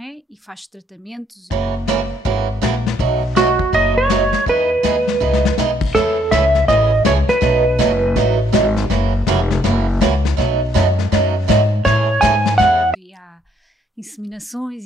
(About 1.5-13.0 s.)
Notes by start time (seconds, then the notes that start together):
1.50 F#1 C#3 E3 A#3 C#4 F#4, brush sweep, kick
1.87 C#3 E3 A#3 C#4 F#4, snare, hi-hat pedal
2.25 G#1 C#3 E3 A#3 C#4 F#4, brush sweep, kick
2.62 A#1 C#3 E3 A#3 C#4 F#4, snare, hi-hat pedal
2.86 snare
2.99 B1 B2 F#3 A3 D#4 F#4, brush sweep, kick
3.36 B2 F#3 A3 D#4 F#4, snare, hi-hat pedal
3.59 kick
3.73 F#1 B2 F#3 A3 D#4 F#4 D#5, brush sweep, kick
3.98 C#5
4.10 B2 F#3 A3 D#4 F#4, snare, hi-hat pedal
4.33 snare
4.46 E2 E3 B3 D#4 G#4 B4, brush sweep, kick
4.83 D#2 E3 B3 D#4 G#4, snare, hi-hat pedal
5.07 snare
5.20 C#2 E3 B3 D#4 G#4
5.33 snare
5.45 snare
5.58 B1 E3 B3 D#4 G#4, snare, hi-hat pedal
5.81 kick, crash
5.95 E2 C#3 E3 A3 C#4 G#4 A4, brush sweep, kick, snare
6.31 C#2 C#3 E3 A3 C#4 G#4 E5, kick, snare, hi-hat pedal
6.55 snare
6.68 A1 C#3 E3 A3 C#4 G#4 D#5, brush sweep, kick, snare
7.05 C#2 C#3 E3 A3 C#4 G#4 C#5, kick, snare, hi-hat pedal
7.29 B4, muted upright bass stroke, snare
7.41 B1 B2 F#3 A3 D#4 F#4, brush sweep, kick, snare
7.79 F#1 B2 F#3 A3 D#4 F#4, kick, snare, hi-hat pedal
8.16 A1 B2 F#3 A3 D#4 F#4, brush sweep, kick, snare
8.52 G#1 B2 F#3 A3 D#4 F#4, kick, snare, hi-hat pedal
8.76 snare
8.90 F#1 C#3 E3 A#3 C#4 F#4, brush sweep, kick, snare
9.27 F1 C#3 E3 A#3 C#4 F#4, kick, snare, hi-hat pedal
9.51 snare
9.64 F#1 C#3 E3 A#3 C#4 F#4, brush sweep, kick, snare
10.01 C#2 C#3 E3 A#3 C#4 F#4, kick, snare, hi-hat pedal
10.25 snare
10.37 B1 B2 F#3 A3 D#4 F#4, brush sweep, kick, snare
10.74 F#2 B2 F#3 A3 D#4 F#4, kick, snare, hi-hat pedal
10.99 snare
11.12 F#2 B2 F#3 A3 D#4 F#4, brush sweep, kick, snare
11.48 G#2 B2 F#3 A3 D#4 F#4, kick, snare, hi-hat pedal
11.85 A2 C#3 E3 A3 C#4 G#4 C#5, brush sweep, kick, snare
12.21 G#2 C#3 E3 A3 C#4 G#4 G#5, kick, snare, hi-hat pedal
12.46 snare
12.58 E2 C#3 E3 A3 C#4 G#4 F#5, brush sweep, kick, snare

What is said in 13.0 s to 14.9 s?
e há inseminações